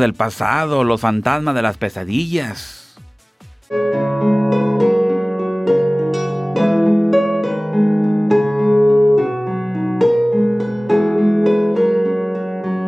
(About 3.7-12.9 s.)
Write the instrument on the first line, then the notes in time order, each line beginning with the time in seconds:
nylon-string guitar
Already playing: B2 G#3 C#5
3.92 C#3 G#3 C#4 E4
4.21 G#3
4.52 B4
4.80 F#3 C#4 F#4 A#4
5.09 C#4
5.39 F#4
5.67 C#3 A#4
5.99 D#4
6.13 F#4
6.29 F#4
6.56 E3 G#3 B3 E4 B4
6.86 G#3
7.13 C#5
7.44 D#3 B4
7.73 G#3
8.04 B3
8.30 C#3 G#4
8.59 G#3
8.89 C#4
9.18 B2 F#4
9.47 F#3
9.75 D#4
10.01 B2 A#4
10.32 G#3
10.60 B4
10.89 E3 G#3 B3 F#4 G#4
11.18 G#3
11.46 B4
11.75 F#3 A#4
12.05 C#4
12.35 F#4
12.64 F#3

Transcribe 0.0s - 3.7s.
del pasado, los fantasmas de las pesadillas.